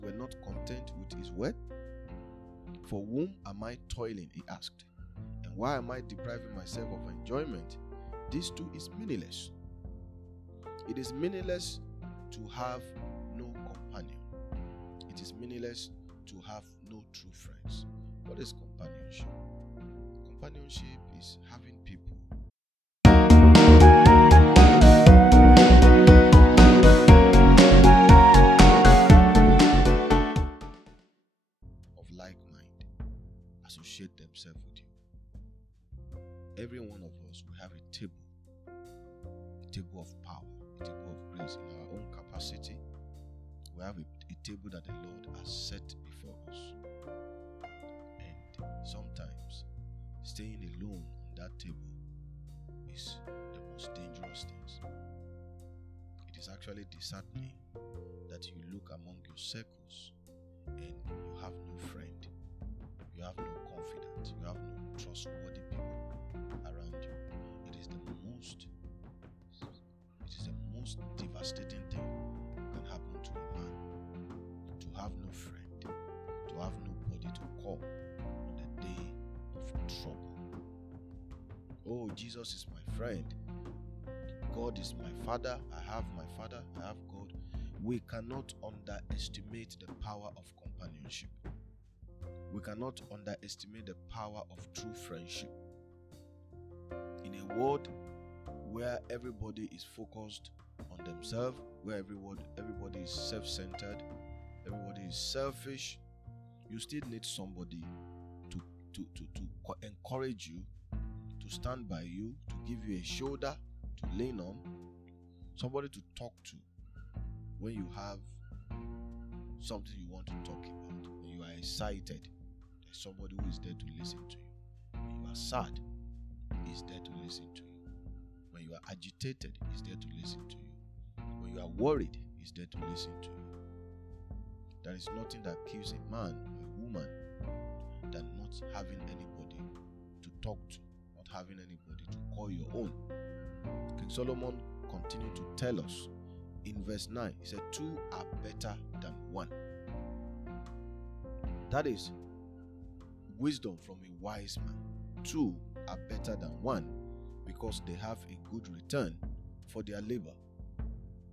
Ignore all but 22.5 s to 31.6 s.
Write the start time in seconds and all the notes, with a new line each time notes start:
23.05 D#2 D#3 F#3 A#3 D#4 F#4 A#4, kick, closed hi-hat
23.30 D#2 A#3 D#4 F#4 A#4, closed hi-hat
23.43 D#2
23.55 A#3 D#4 F#4 A#4, snare, closed hi-hat
23.68 D#2
23.80 D#2 A#3 D#4 F#4 A#4 G#5, closed hi-hat
24.06 D#2 A#3 D#4 F#4 A#4 F#5 A#5, kick, closed hi-hat
24.31 D#2 A#3 D#4 F#4 A#4 G#5 A#5, closed hi-hat
24.56 C#2 A#3 D#4 F#4 A#4 F#5 D#6, snare, closed hi-hat
24.81 B1 A#3 D#4 F#4 A#4 D#5 F#6, open hi-hat
25.06 B1 F#3 B3 D#4 F#4 B4 F5, kick, closed hi-hat
25.18 F#5
25.32 B1 B3 D#4 F#4 A#4, closed hi-hat
25.44 B1
25.57 B3 D#4 F#4 B4, snare, closed hi-hat
25.70 B1
25.82 B1 B3 D#4 F#4 B4, closed hi-hat
26.07 B1 B3 D#4 F#4 B4 F#5, kick, closed hi-hat
26.32 B1 B3 D#4 F#4 B4 G#5 B5, kick, closed hi-hat
26.57 A#1 B3 D#4 F#4 B4 F#5 D#6, snare, closed hi-hat
26.83 G#1 B3 D#4 F#4 B4 D#5 F#6, open hi-hat
27.08 F#1 F#3 A#3 C#4 F#4 A#4, kick, closed hi-hat
27.33 F#1 A#3 C#4 F#4 A#4, closed hi-hat
27.46 F#1
27.58 A#3 C#4 F#4 C#5, snare, clap, closed hi-hat
27.71 F#1
27.84 F#1 A#3 C#4 F#4 A#4 G#5, closed hi-hat
28.09 F#1 A#3 C#4 F#4 A#4 F#5 A#5, kick, closed hi-hat
28.34 F#1 A#3 C#4 F#4 C#5 G#5 A#5, closed hi-hat
28.59 F#1 A#3 C#4 F#4 A#4 F#5 C#6, snare, clap, closed hi-hat
28.85 F1 A#3 C#4 F#4 G#4 F#6, open hi-hat
29.10 F#1 F#3 A3 D4 F#4 A4 F#5, kick, closed hi-hat
29.35 F#1 A3 D4 F#4 A4, closed hi-hat
29.48 F#1
29.60 A3 D4 F#4 A4, snare, clap, closed hi-hat
29.73 F#1
29.85 F#1 A3 D4 F#4 B4, closed hi-hat
30.10 F#1 A3 D4 F#4 A4 F#5, closed hi-hat
30.36 F#1 A3 D4 F#4 A4 A5, kick, closed hi-hat
30.61 F#1 A3 D4 F#4 A4 D6, snare, closed hi-hat
30.74 snare
30.86 E1 A3 D4 F#4 A4 F#6, snare, open hi-hat
30.99 snare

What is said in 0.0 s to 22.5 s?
were not content with his work. For whom am I toiling? He asked. And why am I depriving myself of enjoyment? This too is meaningless. It is meaningless to have no companion. It is meaningless to have no true friends. What is companionship? Companionship is having people